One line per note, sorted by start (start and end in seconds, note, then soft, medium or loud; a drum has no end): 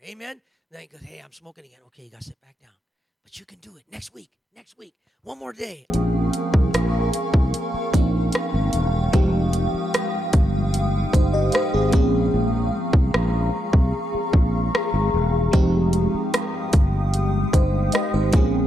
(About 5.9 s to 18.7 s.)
5.90 7.89 F3 medium
5.90 7.89 A#3 medium
5.90 7.90 C4 medium
5.90 7.90 C#4 medium
5.90 7.91 G#4 medium
5.90 9.10 A#4 medium
5.90 18.67 F5 medium
5.90 7.12 G#5 medium
5.90 9.10 C#6 medium
5.90 closed hi-hat medium
5.94 6.29 A#1 loud
6.33 closed hi-hat medium
6.54 6.71 C2 medium
6.54 kick medium
6.74 7.09 A#1 loud
6.74 cross-stick loud
6.74 closed hi-hat medium
7.13 11.90 G5 medium
7.13 closed hi-hat medium
7.34 7.51 C2 medium
7.34 kick medium
7.54 closed hi-hat medium
7.74 muted fretless electric bass stroke soft
7.93 8.29 A#1 medium
7.93 9.11 F3 medium
7.93 9.14 A#3 soft
7.93 9.13 C4 medium
7.93 9.14 C#4 soft
7.93 9.13 D#4 medium
7.93 kick medium
7.93 closed hi-hat medium
8.32 cross-stick loud
8.32 closed hi-hat medium
8.54 8.71 G#1 medium
8.73 9.09 E1 medium
8.73 closed hi-hat medium
9.12 9.66 F1 loud
9.12 11.89 F3 medium
9.12 11.89 G#3 medium
9.12 11.91 G#3 medium
9.12 11.10 C4 medium
9.12 11.10 D#4 medium
9.12 11.10 G4 medium
9.12 11.91 D#6 medium
9.12 kick loud
9.12 closed hi-hat medium
9.53 closed hi-hat medium
9.74 muted fretless electric bass stroke soft
9.94 cross-stick loud
9.94 closed hi-hat medium
10.33 11.03 G1 medium
10.33 kick medium
10.33 closed hi-hat medium
10.74 closed hi-hat medium
11.13 11.49 G1 medium
11.13 11.33 D#4 medium
11.13 11.32 C5 medium
11.13 kick medium
11.13 closed hi-hat medium
11.33 11.53 G4 medium
11.33 11.52 D#5 medium
11.52 11.73 D#4 medium
11.52 11.73 C5 medium
11.52 cross-stick loud
11.52 closed hi-hat medium
11.74 11.91 G#1 medium
11.74 11.92 C4 medium
11.74 11.94 G#4 medium
11.92 12.28 A#1 medium
11.92 15.09 F3 medium
11.92 15.09 A#3 medium
11.92 15.09 C4 medium
11.92 15.10 C#4 medium
11.92 15.50 G#4 medium
11.92 15.10 G#4 medium
11.92 15.49 A#5 medium
11.92 15.50 C#6 medium
11.92 kick medium
11.92 closed hi-hat medium
12.34 12.69 A#1 medium
12.93 13.11 C2 medium
12.93 kick medium
13.14 13.49 A#1 loud
13.14 cross-stick loud
13.73 13.91 C2 medium
13.73 kick medium
14.14 muted fretless electric bass stroke soft
14.33 14.69 A#1 medium
14.33 kick medium
14.75 cross-stick loud
14.94 15.11 G#1 medium
15.14 15.49 E1 medium
15.52 16.06 F1 loud
15.52 18.29 F3 medium
15.52 18.29 G#3 medium
15.52 18.67 G#3 medium
15.52 18.29 C4 medium
15.52 17.50 D#4 medium
15.52 17.50 G4 medium
15.52 18.31 G5 medium
15.52 18.31 D#6 medium
15.52 kick loud
15.52 closed hi-hat medium
15.93 closed hi-hat medium
16.14 muted fretless electric bass stroke soft
16.34 cross-stick loud
16.34 closed hi-hat medium
16.73 17.43 G1 medium
16.73 kick medium
16.73 closed hi-hat medium
17.14 closed hi-hat medium
17.53 17.88 G1 medium
17.53 17.92 D#4 medium
17.53 17.92 C5 medium
17.53 kick medium
17.53 closed hi-hat medium
17.92 18.13 G4 medium
17.92 18.13 D#5 medium
17.92 cross-stick loud
17.92 closed hi-hat medium
18.14 18.31 G#1 medium
18.14 18.52 D#4 medium
18.14 18.52 C5 medium
18.32 18.67 A#1 loud
18.32 18.67 F3 medium
18.32 18.67 A#3 medium
18.32 18.67 C4 medium
18.32 18.67 C#4 medium
18.32 18.67 G#4 medium
18.32 18.67 A#5 medium
18.32 18.67 C#6 medium
18.32 kick loud
18.32 closed hi-hat medium